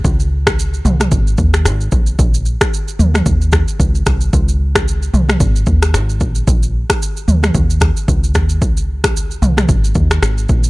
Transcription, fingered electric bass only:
X:1
M:4/4
L:1/16
Q:"Swing 16ths" 1/4=112
K:Abmix
V:1 name="Fingered electric bass" clef=bass
D,,6 C,,2 A,,,2 E,,2 A,,,2 B,,,2 | B,,,3 z3 E,,2 E,,3 z D,,2 C,,2 | D,,6 C,,2 A,,,2 E,,2 A,,,2 B,,,2 | B,,,3 z3 E,,2 E,,3 z D,,2 E,,2 |
D,,6 C,,2 A,,,2 E,,2 A,,,2 B,,,2 |]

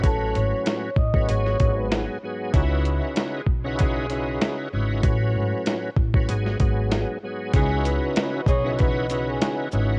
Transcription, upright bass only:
X:1
M:4/4
L:1/16
Q:"Swing 16ths" 1/4=96
K:C#m
V:1 name="Upright bass" clef=bass
A,,,2 G,,, z3 A,,,2 G,,,2 G,,,3 z3 | C,,3 z3 B,,,6 z2 G,,,2 | A,,,2 G,,, z3 A,,,2 G,,,2 G,,,3 z3 | C,,3 z3 B,,,6 z2 G,,,2 |]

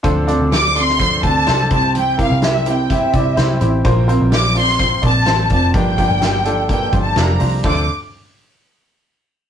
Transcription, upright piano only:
X:1
M:4/4
L:1/8
Q:1/4=126
K:Dm
V:1 name="Upright piano"
[DFAc] [DFAd] [DFAc] [DFAd] [DFAc] [DFAc] [DFAc] [CEGc]- | [CEGc] [CEGB] [CEGB] [CEGB] [CEGc] [CEGd] [CEGc] [CEGc] | [CFBc] [CFBc] [CFBd] [CFBd] [CFBc] [CFBd] [CFBc] [CFBd] | [DFGB] [DFGB] [DFGB] [DFGA] [DFGB] [DFGc] [DFGB] [DFGc] |
[DFAc] z6 z |]
V:2 name="Upright piano" clef=bass
D,3 z4 C,- | C,2 z6 | B,,3 z4 z | G,,3 z4 z |
D,, z6 z |]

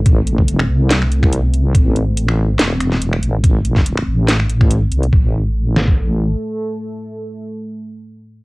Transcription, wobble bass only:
X:1
M:4/4
L:1/8
Q:"Swing 16ths" 1/4=142
K:Am
V:1 name="Wobble bass" clef=bass
A,,,3 C,,4- C,, | A,,,4 E,,,3 A,,,- | A,,,3 A,,,4 C,, | A,,,6 z2 |
z8 |]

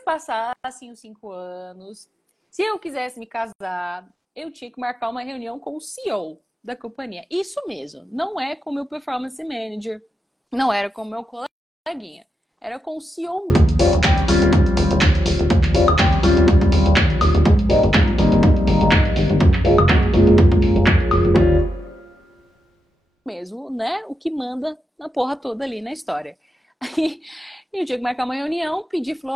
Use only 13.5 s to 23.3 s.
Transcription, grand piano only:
X:1
M:4/4
L:1/16
Q:"Swing 16ths" 1/4=123
K:Ebmix
V:1 name="Grand piano"
z2 [G,CDF]2 [G,CDG] z [G,CDF]2 [G,CD]8- | [G,CD]2 [G,CDF]2 [G,CDG] z [G,CDF]2 [G,CDF]8 | z2 [G,B,CE]2 [G,B,CF] z [G,B,CE]2 [G,B,E]8 | z2 [A,B,DF]2 [A,B,D_G] z [A,B,DF]2 [A,B,D]8 |
[G,CDF]2 z12 z2 |]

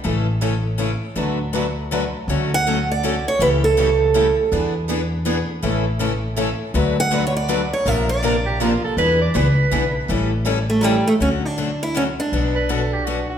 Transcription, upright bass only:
X:1
M:3/4
L:1/8
Q:"Swing" 1/4=161
K:D
V:1 name="Upright bass" clef=bass
A,,,6 | D,,6 | D,,6 | C,,6 |
E,,6 | A,,,6 | D,,6 | _B,,,6 |
E,,2 C,,2 B,,,2 | A,,,6 | D,,6 | B,,,6 |]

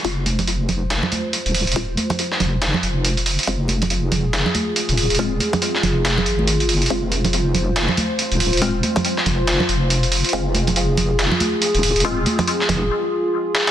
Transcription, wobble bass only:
X:1
M:4/4
L:1/16
Q:"Swing 16ths" 1/4=140
K:Fm
V:1 name="Wobble bass" clef=bass
F,,,6 F,,,3 z4 E,,,2 E,,,- | E,,,2 z4 F,,,3 z F,,,4- F,,, z | F,,,6 F,,,3 z4 E,,,2 E,,,- | E,,,2 z4 F,,,4 A,,,4 _G,,,2 |
F,,,6 F,,,3 z4 E,,,2 E,,,- | E,,,2 z4 F,,,3 z F,,,4- F,,, z | F,,,6 F,,,3 z4 E,,,2 E,,,- | E,,,2 z4 F,,,2 z8 |]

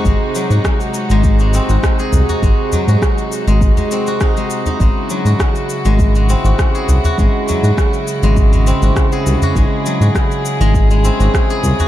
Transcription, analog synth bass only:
X:1
M:4/4
L:1/16
Q:1/4=101
K:none
V:1 name="Analog synth bass" clef=bass
^G,,, z2 ^G,, z3 G,,,3 z G,,, z2 ^B,,, z | ^G,,, z2 ^G,, z3 G,,, G,,, z6 z | ^G,,, z2 ^G,, z3 G,,,3 z G,,, z2 ^B,,, z | ^G,,, z2 ^G,, z3 G,,,3 z G,,, z2 ^B,,, z |
^G,,, z2 ^G,, z3 G,,,3 z G,,, z2 ^B,,, z |]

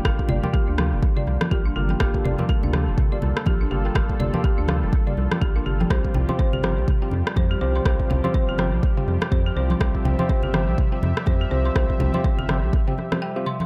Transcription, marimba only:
X:1
M:4/4
L:1/16
Q:"Swing 16ths" 1/4=123
K:Cmix
V:1 name="Marimba"
G z d g G D f z2 d z2 G D G g | G z d g G D f z2 d z2 G D G g | G z d g G D f z2 d z2 G D G g | c z g c' c G b z2 g z2 c G c c' |
c z g c' c G b z2 g z2 c G c c' | c z g c' c G b z2 g z2 c G c c' | c z g c' c G b z2 g z2 g f c' c' |]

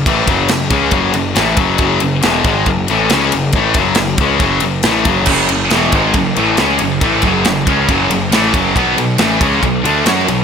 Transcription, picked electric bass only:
X:1
M:4/4
L:1/8
Q:1/4=138
K:F#m
V:1 name="Picked electric bass" clef=bass
A,,, F,,, F,,, C,, F,,, F,,, A,,, F,,, | F,,, F,,, E,,, G,,, F,,, A,,, C,, F,,, | A,,, F,,, F,,, C,, F,,, F,,, A,,, F,,, | F,,, F,,, E,,, G,,, F,,, A,,, C,, F,,, |
A,,, F,,, F,,, C,, F,,, F,,, A,,, F,,, | B,,, B,,, A,,, C,, B,,, D,, F,, B,,, |]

